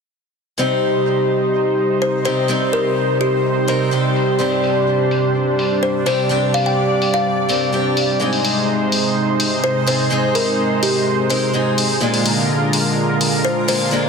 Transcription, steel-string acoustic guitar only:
0.58 C3 G3 C4 D#4 G4
2.25 C3 G3 C4 D#4 G4
2.48 C3 G3 C4 D#4 G4
3.68 C3 G3 C4 D#4 A#4
3.91 C3 G3 C4 D#4 G4
4.39 G2 G3 C4 D4 G4
6.06 G2 G3 C4 D4 G4
6.29 G2 G3 C4 D4 G4
7.49 G2 G3 C4 D4 A#4
7.72 G2 G3 C4 D4 G4
8.20 G#2 G#3 C4 D#4 G#4
9.87 G#2 G#3 C4 D#4 G#4
10.10 G#2 G#3 C4 D#4 G#4
11.30 G#2 G#3 C4 D#4 A#4
11.53 G#2 G#3 C4 D#4 G#4
12.00 A#2 G#3 A#3 D4 F4
13.68 A#2 G#3 A#3 D4 F4
13.91 A#2 G#3 A#3 D4 F4

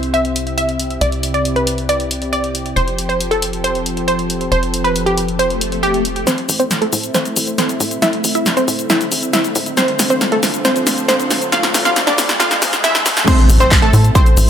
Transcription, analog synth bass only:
Already playing: C2
1.01 C2
2.76 F1
4.52 F1
6.49 A1
6.93 A2
7.36 A1
7.80 A2
8.24 A1
8.68 A2
9.11 A1
9.55 A2
9.99 D2
10.43 D1
10.87 D2
11.31 D1
11.74 D2
12.18 D1
12.62 D2
13.06 D2
13.50 A1
13.93 A2
14.37 A1

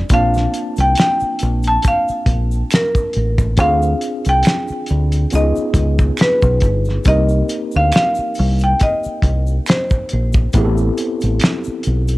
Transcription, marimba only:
0.14 F5
0.81 G5
1.00 G5
1.68 A5
1.88 F5
2.75 A#4
3.60 F5
4.29 G5
5.35 D#5
6.22 B4
7.08 D#5
7.76 F5
7.96 F5
8.64 G5
8.83 D#5
9.69 C5

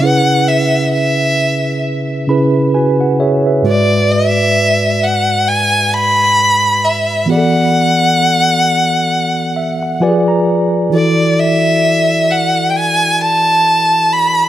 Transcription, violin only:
0.03 F#5
0.49 E5
0.94 E5
3.67 D5
4.12 E5
5.03 F#5
5.48 G#5
5.94 B5
6.85 E5
7.30 F#5
10.94 D5
11.39 E5
12.31 F#5
12.70 G5
12.76 G#5
13.22 A5
14.13 B5

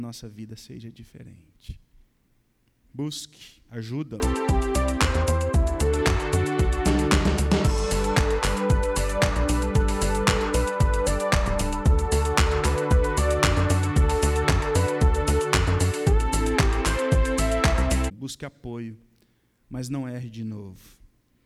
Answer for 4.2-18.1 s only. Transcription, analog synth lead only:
4.23 A4
4.49 G4
4.75 D5
5.02 C5
5.28 C5
5.54 E4
5.81 A4
6.33 F#4
7.65 A4
8.44 B4
8.70 B4
8.96 D5
9.75 A4
10.54 B4
10.80 B4
11.06 D5
11.86 A4
12.65 B4
12.92 B4
13.18 D5
13.97 A4
14.75 B4
15.02 A4
16.07 A4
16.62 G4
16.85 C5
17.12 C5
17.38 E5

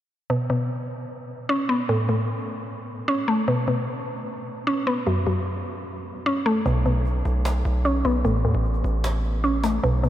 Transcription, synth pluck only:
0.30 B2
0.50 B2
1.49 C#4
1.69 B3
1.89 A2
2.09 A2
3.08 C#4
3.28 A3
3.48 B2
3.68 B2
4.67 C#4
4.87 B3
5.07 F#2
5.27 F#2
6.26 C#4
6.46 A3
6.66 B2
6.86 B2
7.85 C#4
8.05 B3
8.25 A2
8.45 A2
9.44 C#4
9.64 A3
9.83 B2
10.03 B2

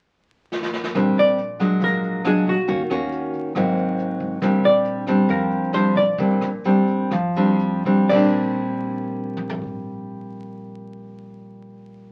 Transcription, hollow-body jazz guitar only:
1.19 D5
1.84 A#4
2.27 G#4
2.49 F#4
4.65 D5
5.30 A#4
5.74 C5
5.97 D5
8.09 D5

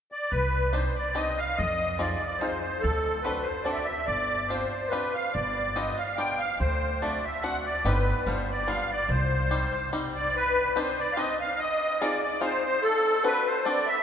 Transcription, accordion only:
0.12 D5
0.31 B4
0.73 C5
0.96 D5
1.16 D#5
1.38 F5
1.56 D#5
1.98 D5
2.13 D5
2.25 D5
2.38 C5
2.60 C5
2.80 A4
3.23 B4
3.42 C5
3.63 D5
3.71 D5 E5
3.85 E5
4.05 D5
4.48 C5
4.89 B4
5.13 F5
5.32 D5
5.74 D#5
5.97 F5
6.16 G5
6.39 F5
6.59 C5
7.01 D5
7.24 E5
7.42 F#5
7.65 D5
7.86 B4
8.27 C5
8.50 D5
8.68 F5
8.91 D5
9.10 C5
10.16 D5
10.36 B4
10.77 C5
10.99 D5
11.13 D#5 F5
11.40 F5
11.59 D#5
12.01 D5
12.22 D5
12.42 C5
12.65 C5
12.82 A4
13.25 B4
13.47 C5
13.65 D5
13.87 E5

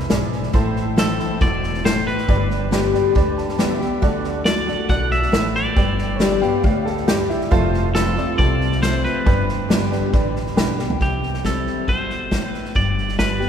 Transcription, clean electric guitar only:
0.99 A4
1.42 D5
1.85 C5
2.07 B4
4.46 D5
4.90 F#5
5.12 E5
5.56 D5
7.95 A4
8.38 D5
8.83 C5
9.05 B4
11.02 G4
11.46 A4
11.89 C5
12.50 B4
12.76 D5
13.19 B4

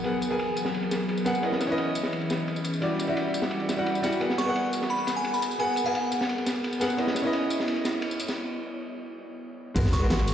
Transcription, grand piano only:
Already playing: B3 G#4 A#4 F#5
0.04 B3 G#4 A#4 F#5
0.30 B3 G#4 A#4 G#5
1.25 B3 G#4 A#4 F#5
1.42 C#4 E4 B4 D#5
1.67 C#4 E4 B4
1.72 D#5
2.81 G3 E4 F#4 D5
3.07 G3 E4 F#4 E5
3.76 G3 E4 F#4 F#5
4.02 G3 E4 F#4 F#5
4.20 B3 G#4 A#4 F#5
4.44 B3 G#4 A#4
4.49 F#5
5.58 B3 G#4 A#4 F#5
5.84 B3 G#4 A#4 G#5
6.80 B3 G#4 A#4 F#5
6.97 C#4 E4 B4 D#5
7.22 C#4 E4 B4
7.27 D#5
9.74 G#3 B3 F#4 A#4
9.99 G#3 B3 F#4
10.04 A#4

